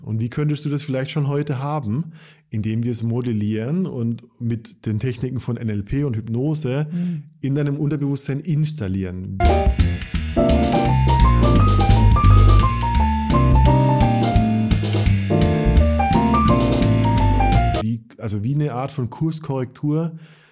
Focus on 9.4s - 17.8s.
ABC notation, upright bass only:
X:1
M:4/4
L:1/8
Q:"Swing" 1/4=171
K:Cdor
V:1 name="Upright bass" clef=bass
E,, z F,, z E,, z D,, z | C,,2 B,,,2 G,,,2 (3A,,, G,,, E,,, | G,,,2 B,,,2 D,,2 C,,2 | C,2 B,,2 A,,2 _A,,2 |
G,,2 (3F,, D,, B,,, E,,2 D,,2 | B,,,2 A,,,2 G,,,2 B,,, z |]